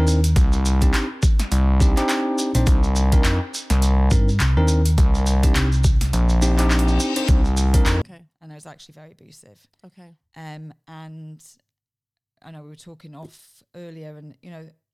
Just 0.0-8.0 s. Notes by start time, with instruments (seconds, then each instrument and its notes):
Already playing: fingered electric bass D#2, tine electric piano C4 D4 D#4 A#4
0.07 maracas
0.24 closed hi-hat, maracas
0.36 analog synth bass C2, kick, closed hi-hat, maracas
0.52 maracas
0.66 maracas
0.81 tine electric piano C4 D4 D#4 G4, kick, closed hi-hat, maracas
0.94 clap, closed hi-hat, maracas
1.23 kick, maracas
1.39 snare, closed hi-hat, maracas
1.51 analog synth bass C2, closed hi-hat, maracas
1.80 tine electric piano C4 D4 D#4 G4, kick, maracas
1.97 tine electric piano C4 D4 D#4 G4, clap, closed hi-hat, maracas
2.09 clap, closed hi-hat, maracas
2.38 maracas
2.55 fingered electric bass A#1, tine electric piano C4 D4 D#4 C5, closed hi-hat, maracas
2.66 analog synth bass C2, kick, closed hi-hat, maracas
2.83 maracas
2.96 maracas
3.12 tine electric piano C4 D4 D#4 A#4, kick, closed hi-hat, maracas
3.24 analog synth bass F2, clap, closed hi-hat, maracas
3.54 maracas
3.70 analog synth bass C2, snare, closed hi-hat, maracas
3.82 closed hi-hat, maracas
4.11 fingered electric bass G2, tine electric piano C4 D4 D#4 A#4, kick, maracas
4.29 maracas
4.40 fingered electric bass C2, clap, closed hi-hat, maracas
4.57 fingered electric bass D#2, tine electric piano C4 D4 D#4 A#4
4.68 maracas
4.85 closed hi-hat, maracas
4.98 analog synth bass C2, kick, closed hi-hat, maracas
5.15 maracas
5.26 maracas
5.43 tine electric piano C4 D4 D#4 G4, kick, closed hi-hat, maracas
5.55 fingered electric bass C2, clap, closed hi-hat, maracas
5.72 maracas
5.84 kick, maracas
6.01 snare, closed hi-hat, maracas
6.13 analog synth bass A#1, closed hi-hat, reverse cymbal, maracas
6.29 maracas
6.42 tine electric piano C4 D4 D#4 G4, maracas
6.59 tine electric piano C4 D4 D#4 G4, clap, closed hi-hat, maracas
6.71 clap, maracas
6.79 closed hi-hat
6.88 maracas
7.00 maracas
7.16 tine electric piano C4 D4 D#4 C5, closed hi-hat, maracas
7.28 analog synth bass C2, kick, closed hi-hat, maracas
7.45 maracas
7.57 maracas
7.74 tine electric piano C4 D4 D#4 A#4, kick, closed hi-hat, maracas
7.86 analog synth bass F2, clap, closed hi-hat, maracas